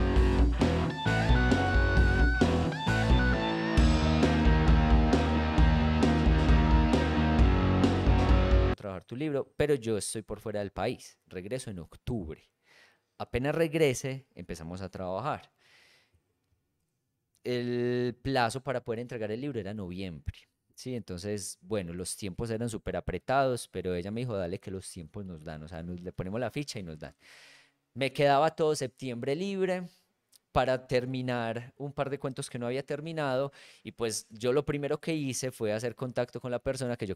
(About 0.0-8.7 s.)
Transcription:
0.00 0.13 F#1 medium
0.00 0.14 F#2 medium
0.00 0.15 C#3 loud
0.00 0.15 F#3 loud
0.15 0.37 F#1 medium
0.15 0.37 F#2 medium
0.15 0.38 C#3 loud
0.15 0.38 F#3 loud
0.15 kick loud
0.15 open hi-hat medium
0.38 muted distorted electric guitar stroke medium
0.38 muted picked electric bass stroke soft
0.38 kick medium
0.60 0.82 E1 loud
0.60 0.83 E2 medium
0.60 0.83 B2 loud
0.60 0.84 E3 loud
0.60 snare loud
0.60 open hi-hat medium
0.84 muted distorted electric guitar stroke medium
0.84 muted picked electric bass stroke soft
0.90 1.06 A5 loud
1.06 1.27 A1 medium
1.06 1.28 A2 loud
1.06 1.28 E3 loud
1.06 1.29 A3 loud
1.06 1.21 F#5 medium
1.06 open hi-hat medium
1.22 1.35 A5 loud
1.29 1.50 B1 medium
1.29 1.51 B2 medium
1.29 1.51 F#3 medium
1.29 1.52 B3 loud
1.29 kick medium
1.36 1.50 F#5 medium
1.51 1.94 F#1 medium
1.51 1.96 F#2 medium
1.51 1.96 C#3 medium
1.51 1.97 F#3 loud
1.51 2.39 F#5 loud
1.51 snare loud
1.51 open hi-hat medium
1.74 kick medium
1.97 2.18 F#1 loud
1.97 2.19 F#2 medium
1.97 2.19 C#3 medium
1.97 2.20 F#3 loud
1.97 kick loud
1.97 open hi-hat medium
2.20 muted distorted electric guitar stroke medium
2.20 kick medium
2.41 2.63 E1 medium
2.41 2.64 E2 loud
2.41 2.64 B2 loud
2.41 2.65 E3 loud
2.41 snare loud
2.41 open hi-hat medium
2.65 muted distorted electric guitar stroke medium
2.65 muted picked electric bass stroke soft
2.72 2.87 A5 loud
2.87 3.09 A1 loud
2.87 3.09 A2 medium
2.87 3.09 E3 loud
2.87 3.10 A3 loud
2.87 3.03 F#5 medium
2.87 open hi-hat medium
3.04 3.19 A5 medium
3.10 3.31 B1 loud
3.10 3.32 B2 medium
3.10 3.32 F#3 loud
3.10 3.33 B3 loud
3.10 kick medium
3.19 3.33 F#5 loud
3.33 3.76 A2 medium
3.33 3.78 E3 loud
3.33 3.78 A3 medium
3.33 3.77 A5 loud
3.77 3.95 D#2 loud
3.77 4.21 D#3 loud
3.77 4.22 A#3 loud
3.77 4.23 D#4 loud
3.77 kick loud
3.77 crash loud
3.77 crash medium
4.01 4.18 D#2 medium
4.22 4.41 D#2 medium
4.22 4.44 D#3 medium
4.22 4.45 A#3 medium
4.22 4.45 D#4 loud
4.22 snare loud
4.22 crash medium
4.45 4.63 D#2 medium
4.45 4.66 D#3 medium
4.45 4.67 A#3 medium
4.45 4.67 D#4 loud
4.45 kick medium
4.67 4.86 D#2 loud
4.67 5.10 D#3 loud
4.67 5.12 A#3 loud
4.67 5.12 D#4 loud
4.67 kick loud
4.67 crash medium
4.90 5.08 D#2 medium
4.90 kick medium
5.12 5.48 D#2 loud
5.12 5.34 D#3 medium
5.12 5.35 A#3 medium
5.12 5.35 D#4 loud
5.12 snare loud
5.12 crash medium
5.35 5.56 D#3 medium
5.35 5.58 A#3 medium
5.35 5.58 D#4 loud
5.57 5.76 D#2 loud
5.57 6.02 D#3 loud
5.57 6.04 A#3 loud
5.57 6.03 D#4 loud
5.57 kick loud
5.57 crash medium
5.81 5.98 D#2 medium
6.03 6.21 D#2 medium
6.03 6.25 D#3 medium
6.03 6.26 A#3 medium
6.03 6.26 D#4 medium
6.03 snare loud
6.03 crash medium
6.14 snare soft
6.26 6.44 D#2 medium
6.26 6.46 D#3 medium
6.26 6.48 A#3 medium
6.26 6.47 D#4 medium
6.26 kick medium
6.37 snare soft
6.47 6.84 D#2 loud
6.47 6.92 D#3 loud
6.47 6.93 A#3 loud
6.47 6.93 D#4 loud
6.47 kick loud
6.47 crash medium
6.71 kick medium
6.93 7.11 D#2 loud
6.93 7.15 D#3 medium
6.93 7.16 A#3 medium
6.93 7.16 D#4 loud
6.93 snare loud
6.93 crash medium
7.16 7.34 D#2 loud
7.16 7.37 D#3 medium
7.16 7.39 A#3 loud
7.16 7.38 D#4 medium
7.39 7.56 F#1 loud
7.39 7.83 F#2 loud
7.39 7.83 C#3 loud
7.39 7.84 F#3 loud
7.39 kick loud
7.39 crash medium
7.62 7.79 F#1 medium
7.83 8.01 F#1 loud
7.83 8.05 F#2 medium
7.83 8.06 C#3 medium
7.83 8.07 F#3 loud
7.83 snare loud
7.83 crash medium
8.06 8.24 F#1 medium
8.06 8.27 F#2 medium
8.06 8.28 C#3 medium
8.06 8.29 F#3 loud
8.06 kick medium
8.17 snare soft
8.28 8.46 F#1 loud
8.28 8.73 F#2 loud
8.28 8.73 C#3 loud
8.28 8.74 F#3 loud
8.28 kick loud
8.28 crash medium
8.51 8.69 F#1 medium
8.51 kick medium

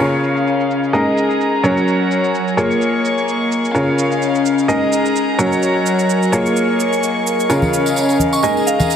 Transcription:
0.00 0.91 C#3 medium
0.00 0.92 C#4 medium
0.00 0.91 F4 medium
0.00 0.91 G#4 medium
0.00 0.91 A#4 medium
0.00 0.92 A#4 medium
0.00 0.91 C#5 medium
0.00 0.92 F5 medium
0.00 cabasa soft
0.24 cabasa medium
0.37 cabasa soft
0.42 8.96 A#4 medium
0.42 8.96 D#5 medium
0.42 8.96 G#5 medium
0.47 cabasa soft
0.60 cabasa soft
0.71 cabasa medium
0.84 cabasa soft
0.93 1.61 G#3 medium
0.93 1.61 D#4 medium
0.93 1.61 G#4 medium
0.93 1.63 G#4 medium
0.93 1.61 A#4 medium
0.93 1.61 D#5 medium
0.93 1.63 D#5 medium
0.93 2.56 A#5 medium
0.93 cabasa soft
1.18 cabasa medium
1.31 cabasa soft
1.41 cabasa soft
1.63 2.55 F#3 medium
1.63 2.55 C#4 medium
1.63 2.55 F#4 medium
1.63 2.56 F#4 medium
1.63 2.55 A#4 medium
1.63 2.55 C#5 medium
1.63 2.56 C#5 medium
1.63 cabasa medium
1.77 cabasa soft
1.88 cabasa soft
2.11 cabasa medium
2.24 cabasa soft
2.35 cabasa soft
2.48 cabasa soft
2.57 3.73 A#3 medium
2.57 3.72 A#3 medium
2.57 3.72 F4 medium
2.57 3.73 G#4 medium
2.57 3.72 G#4 medium
2.57 3.72 A#4 medium
2.57 3.72 C#5 medium
2.57 3.73 C#6 medium
2.57 cabasa medium
2.71 cabasa soft
2.82 cabasa soft
3.05 cabasa medium
3.18 cabasa soft
3.28 cabasa soft
3.52 cabasa medium
3.65 cabasa soft
3.74 4.66 C#3 medium
3.74 4.67 C#4 medium
3.74 4.66 F4 medium
3.74 4.66 G#4 medium
3.74 4.66 A#4 medium
3.74 4.67 A#4 medium
3.74 4.66 C#5 medium
3.74 4.67 F5 medium
3.74 cabasa soft
3.99 cabasa medium
4.12 cabasa soft
4.22 cabasa soft
4.35 cabasa soft
4.46 cabasa medium
4.59 cabasa soft
4.68 5.36 G#3 medium
4.68 5.36 D#4 medium
4.68 5.36 G#4 medium
4.68 5.38 G#4 medium
4.68 5.36 A#4 medium
4.68 5.36 D#5 medium
4.68 5.38 D#5 medium
4.68 6.31 A#5 medium
4.68 cabasa soft
4.92 cabasa medium
5.06 cabasa soft
5.16 cabasa soft
5.38 6.30 F#3 medium
5.38 6.30 C#4 medium
5.38 6.31 F#4 medium
5.38 6.30 F#4 medium
5.38 6.30 A#4 medium
5.38 6.31 C#5 medium
5.38 6.30 C#5 medium
5.38 cabasa medium
5.52 cabasa soft
5.63 cabasa soft
5.86 cabasa medium
5.99 cabasa soft
6.10 cabasa soft
6.23 cabasa soft
6.32 7.48 A#3 medium
6.32 7.47 A#3 medium
6.32 7.47 F4 medium
6.32 7.48 G#4 medium
6.32 7.47 G#4 medium
6.32 7.47 A#4 medium
6.32 7.47 C#5 medium
6.32 7.48 C#6 medium
6.32 cabasa medium
6.46 cabasa soft
6.56 cabasa soft
6.80 cabasa medium
6.93 cabasa soft
7.03 cabasa soft
7.27 cabasa medium
7.40 cabasa soft
7.50 8.41 C#3 medium
7.50 8.42 C#4 medium
7.50 8.41 F4 medium
7.50 8.41 G#4 medium
7.50 8.42 A#4 medium
7.50 8.41 A#4 medium
7.50 8.41 C#5 medium
7.50 8.42 F5 medium
7.50 tambourine medium
7.50 cabasa soft
7.62 tambourine soft
7.62 high conga medium
7.74 cabasa medium
7.86 tambourine medium
7.86 cabasa soft
7.96 tambourine medium
7.96 cabasa soft
8.09 tambourine soft
8.09 cabasa soft
8.19 high conga medium
8.19 cabasa medium
8.33 8.41 C#6 medium
8.33 tambourine medium
8.33 cabasa soft
8.43 8.96 G#3 medium
8.43 8.96 D#4 medium
8.43 8.96 G#4 medium
8.43 8.96 A#4 medium
8.43 8.96 D#5 medium
8.43 8.63 G#5 medium
8.43 8.96 A#5 medium
8.43 tambourine medium
8.43 cabasa soft
8.57 tambourine soft
8.67 8.96 F5 medium
8.67 cabasa medium
8.79 tambourine medium
8.79 high conga medium
8.79 cabasa soft
8.90 tambourine medium
8.90 cabasa soft

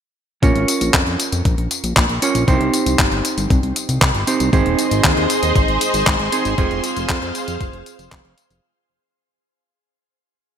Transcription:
0.42 0.53 A#1 loud
0.42 2.19 C#4 medium
0.42 2.19 F4 medium
0.42 2.19 A#4 medium
0.42 2.19 C#5 loud
0.42 kick loud
0.42 closed hi-hat medium
0.42 tambourine soft
0.56 0.65 G#1 medium
0.56 closed hi-hat soft
0.68 closed hi-hat medium
0.68 tambourine medium
0.81 0.91 A#1 medium
0.81 closed hi-hat medium
0.81 tambourine soft
0.94 1.04 F2 loud
0.94 kick loud
0.94 clap loud
0.94 closed hi-hat medium
0.94 tambourine soft
1.07 1.17 F2 medium
1.07 closed hi-hat soft
1.20 closed hi-hat medium
1.20 tambourine medium
1.32 1.42 F2 medium
1.32 closed hi-hat soft
1.32 tambourine soft
1.45 1.55 A#1 loud
1.45 kick loud
1.45 closed hi-hat medium
1.45 tambourine soft
1.58 1.68 A#1 medium
1.58 closed hi-hat soft
1.71 closed hi-hat medium
1.71 tambourine medium
1.84 1.94 A#1 medium
1.84 closed hi-hat medium
1.84 tambourine soft
1.97 2.07 A#1 loud
1.97 kick loud
1.97 clap loud
1.97 closed hi-hat medium
1.97 tambourine soft
2.09 2.19 A#1 medium
2.09 closed hi-hat soft
2.22 2.45 C#4 medium
2.22 2.45 F4 medium
2.22 2.45 A#4 medium
2.22 2.45 C#5 medium
2.22 closed hi-hat medium
2.22 tambourine medium
2.35 2.45 A#1 medium
2.35 closed hi-hat medium
2.35 tambourine soft
2.47 2.58 C2 loud
2.47 4.24 C4 medium
2.47 4.24 D#4 medium
2.47 4.24 G4 medium
2.47 4.24 C5 loud
2.47 kick loud
2.47 closed hi-hat medium
2.47 tambourine soft
2.61 2.71 C2 medium
2.61 closed hi-hat soft
2.74 closed hi-hat medium
2.74 tambourine medium
2.86 2.96 C2 medium
2.86 closed hi-hat medium
2.86 tambourine soft
2.99 3.09 G1 loud
2.99 kick loud
2.99 clap loud
2.99 closed hi-hat medium
3.12 3.22 G1 medium
3.12 closed hi-hat soft
3.25 closed hi-hat medium
3.25 tambourine medium
3.38 3.48 G1 medium
3.38 closed hi-hat soft
3.38 tambourine soft
3.50 3.60 C2 loud
3.50 kick loud
3.50 closed hi-hat medium
3.50 tambourine soft
3.63 3.73 C2 medium
3.63 closed hi-hat soft
3.76 closed hi-hat medium
3.76 tambourine medium
3.89 3.99 C2 medium
3.89 closed hi-hat medium
3.89 tambourine soft
4.02 4.12 C2 loud
4.02 kick loud
4.02 clap loud
4.02 closed hi-hat medium
4.14 4.24 G1 medium
4.14 closed hi-hat soft
4.27 4.50 C4 medium
4.27 4.50 D#4 medium
4.27 4.50 G4 medium
4.27 4.50 C5 medium
4.27 closed hi-hat medium
4.27 tambourine medium
4.40 4.50 C2 medium
4.40 closed hi-hat medium
4.40 tambourine soft
4.53 4.63 G#1 loud
4.53 6.29 C4 medium
4.53 6.29 D#4 medium
4.53 8.59 G#4 medium
4.53 6.29 G#4 medium
4.53 6.56 C5 medium
4.53 6.29 C5 loud
4.53 6.56 D#5 medium
4.53 8.59 C6 medium
4.53 kick loud
4.53 closed hi-hat medium
4.53 tambourine soft
4.66 4.76 D#1 medium
4.66 closed hi-hat soft
4.79 closed hi-hat medium
4.79 tambourine medium
4.91 5.01 G#1 medium
4.91 closed hi-hat medium
4.91 tambourine soft
5.04 5.14 D#2 medium
5.04 kick loud
5.04 clap loud
5.04 closed hi-hat medium
5.17 5.27 D#2 medium
5.17 closed hi-hat soft
5.30 closed hi-hat medium
5.30 tambourine medium
5.43 5.53 D#2 medium
5.43 closed hi-hat soft
5.43 tambourine soft
5.56 5.66 G#1 loud
5.56 kick loud
5.56 closed hi-hat medium
5.56 tambourine soft
5.68 5.78 G#1 medium
5.68 closed hi-hat soft
5.81 closed hi-hat medium
5.81 tambourine medium
5.94 6.04 G#1 medium
5.94 closed hi-hat soft
5.94 tambourine soft
6.07 6.17 G#1 loud
6.07 kick loud
6.07 clap loud
6.07 closed hi-hat medium
6.20 6.30 G#1 medium
6.20 closed hi-hat soft
6.32 6.55 C4 medium
6.32 6.55 D#4 medium
6.32 6.55 G#4 medium
6.32 6.55 C5 medium
6.32 closed hi-hat medium
6.32 tambourine medium
6.45 6.55 G#1 medium
6.45 closed hi-hat medium
6.45 tambourine soft
6.58 6.68 F1 loud
6.58 8.34 C4 medium
6.58 8.34 F4 medium
6.58 8.34 G#4 medium
6.58 8.61 C5 medium
6.58 8.34 C5 loud
6.58 8.61 F5 medium
6.58 kick loud
6.58 closed hi-hat soft
6.58 tambourine soft
6.71 6.81 F1 medium
6.71 closed hi-hat soft
6.84 closed hi-hat medium
6.84 tambourine medium
6.97 7.07 F1 medium
6.97 closed hi-hat soft
6.97 tambourine soft
7.09 7.19 F2 medium
7.09 kick loud
7.09 clap loud
7.09 closed hi-hat soft
7.09 tambourine soft
7.22 7.32 F2 medium
7.22 closed hi-hat soft
7.35 closed hi-hat medium
7.35 tambourine medium
7.48 7.58 F2 medium
7.48 closed hi-hat soft
7.48 tambourine soft
7.61 7.71 F1 loud
7.61 kick loud
7.61 closed hi-hat soft
7.61 tambourine soft
7.73 7.83 F1 medium
7.73 closed hi-hat soft
7.86 closed hi-hat medium
7.86 tambourine medium
7.99 8.09 F1 medium
7.99 closed hi-hat soft
7.99 tambourine soft
8.12 8.22 F1 loud
8.12 kick loud
8.12 clap loud
8.12 closed hi-hat medium
8.25 8.35 F1 medium
8.25 closed hi-hat soft
8.38 closed hi-hat medium
8.38 tambourine medium
8.50 8.60 F1 medium
8.50 closed hi-hat soft
8.50 tambourine soft

